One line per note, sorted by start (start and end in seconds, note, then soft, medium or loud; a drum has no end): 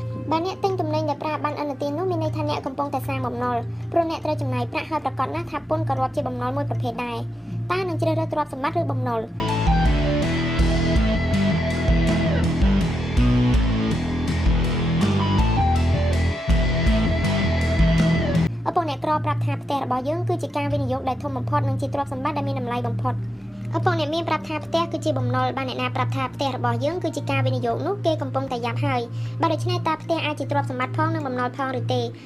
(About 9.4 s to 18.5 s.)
9.40 9.63 A1 loud
9.40 9.65 A2 loud
9.40 9.66 A3 loud
9.48 9.66 A5 loud
9.48 ride medium
9.66 9.84 E1 medium
9.66 9.84 E2 medium
9.66 9.84 E3 medium
9.66 9.85 G5 medium
9.66 kick loud
9.85 10.19 D2 loud
9.85 10.21 D3 medium
9.85 10.21 D4 loud
9.85 10.03 E5 loud
9.85 kick loud
9.85 ride medium
10.04 10.22 D5 medium
10.21 10.57 E1 loud
10.21 10.57 E2 medium
10.21 10.58 E3 medium
10.21 12.39 E5 loud
10.21 ride medium
10.59 10.93 E1 loud
10.59 10.94 E2 loud
10.59 10.95 E3 loud
10.59 kick loud
10.59 crash loud
10.96 11.13 A1 medium
10.96 11.13 A2 medium
10.96 11.13 A3 loud
10.96 kick loud
10.96 ride medium
11.14 11.32 E1 medium
11.14 11.32 E2 medium
11.33 11.50 G1 loud
11.33 11.50 G2 loud
11.33 11.50 G3 loud
11.33 ride loud
11.51 11.86 E1 medium
11.51 11.80 E2 medium
11.70 snare soft
11.70 ride medium
11.88 12.22 E1 medium
11.88 12.24 E2 medium
11.88 12.24 E3 loud
11.88 kick loud
12.07 snare loud
12.07 ride loud
12.25 12.42 E1 medium
12.25 12.42 E2 medium
12.43 12.60 E1 medium
12.43 12.61 E2 medium
12.43 ride medium
12.61 12.79 G1 medium
12.61 12.79 G2 medium
12.61 12.79 G3 medium
12.61 kick loud
12.80 13.14 E1 medium
12.80 13.09 E2 medium
12.80 ride loud
13.17 13.51 B1 medium
13.17 13.53 B2 medium
13.17 13.53 B3 medium
13.17 kick loud
13.17 ride medium
13.54 13.88 A1 loud
13.54 13.90 A2 loud
13.54 13.90 A3 loud
13.54 kick loud
13.54 ride loud
13.90 14.25 E1 medium
13.90 14.20 E2 medium
13.90 ride medium
14.27 14.45 E1 medium
14.27 14.45 E2 medium
14.27 ride loud
14.46 14.98 E1 loud
14.46 15.00 E2 medium
14.46 15.01 E3 loud
14.46 kick loud
14.64 ride medium
15.01 15.36 G1 loud
15.01 15.37 G2 loud
15.01 15.38 G3 loud
15.01 15.19 D6 loud
15.01 snare loud
15.01 ride loud
15.20 15.38 B5 medium
15.38 15.56 A1 loud
15.38 15.56 A2 loud
15.38 15.56 A3 loud
15.38 15.57 A5 medium
15.38 kick loud
15.38 ride medium
15.57 15.91 E1 medium
15.57 15.86 E2 medium
15.57 15.75 G5 medium
15.75 15.93 E5 medium
15.75 ride loud
15.93 16.28 E1 medium
15.93 16.23 E2 medium
15.93 16.11 D5 medium
16.12 18.30 E5 loud
16.12 ride medium
16.48 16.84 E1 loud
16.48 16.84 E2 loud
16.48 16.85 E3 loud
16.48 kick loud
16.48 ride loud
16.86 17.04 A1 loud
16.86 17.04 A2 medium
16.86 17.04 A3 loud
16.86 kick loud
16.86 ride medium
17.04 17.22 E1 medium
17.04 17.23 E2 medium
17.23 17.40 G1 medium
17.23 17.41 G2 loud
17.23 17.41 G3 loud
17.23 ride loud
17.42 17.76 E1 medium
17.42 17.71 E2 medium
17.61 snare soft
17.61 ride medium
17.79 18.13 E1 loud
17.79 18.14 E2 medium
17.79 18.15 E3 loud
17.79 kick loud
17.98 snare loud
17.98 ride loud
18.15 18.33 E1 medium
18.15 18.33 E2 medium
18.34 18.47 E1 medium
18.34 18.47 E2 medium
18.34 ride medium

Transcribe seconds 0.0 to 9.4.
បើអ្នកទិញទំនិញដែលប្រើបានអនុទាននោះមានន័យថាអ្នកកំពុងតែសាងបំណុលព្រោះអ្នកត្រូវចំណាយប្រាក់ហើយប្រកាសណាស់ថាពន្ធក៏រាប់ជាបំណុលមួយប្រភេទដែរតើនឹងជ្រើសរើសទ្រព្យសម្បត្តិឬបំណុល